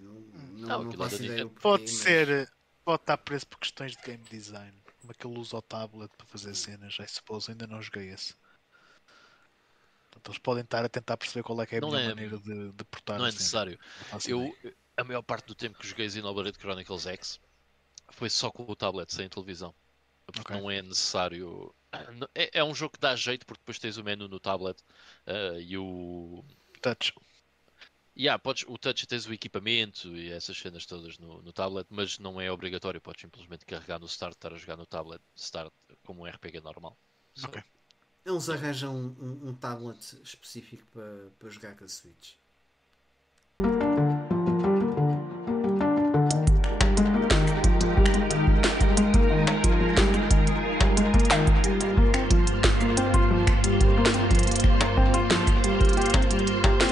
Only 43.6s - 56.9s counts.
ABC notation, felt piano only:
X:1
M:4/4
L:1/16
Q:1/4=90
K:Fm
V:1 name="Felt piano" clef=bass
B, =D =D, z F, F, G, B, D, z2 B, G, D D D, | E, z2 G, A, B, E, z F, F, G, A, E, z2 G, | A, B, E, z F, F, G, A, E, z2 G, A, B, E, z | G, G, B, C F, z2 B, C F F, z G, G, B, C |
F, z2 B, C F F, z G, G, G C G, z G C |]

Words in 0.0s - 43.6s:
Não, não, Não, não faço é da ideia. porquê, Pode mas- ser, pode estar preso por questões de game design. Como é que ele usa o tablet para fazer cenas, I suppose, ainda não joguei esse. Portanto, eles podem estar a tentar perceber qual é que é a Não melhor é- maneira de, de portar Não é necessário. Não. Eu, a maior parte do tempo que joguei Xenoblade Chronicles X foi só com o tablet, sem televisão. Porque Ok. não é necessário. É, é um jogo que dá jeito porque depois tens o menu no tablet eh, e o. Touch. Yeah, podes, o touch tens o equipamento e essas cenas todas no, no tablet, mas não é obrigatório. Podes simplesmente carregar no start, estar a jogar no tablet, start como um RPG normal. Ok. Eles arranjam um, um- um tablet específico para, para jogar com a Switch.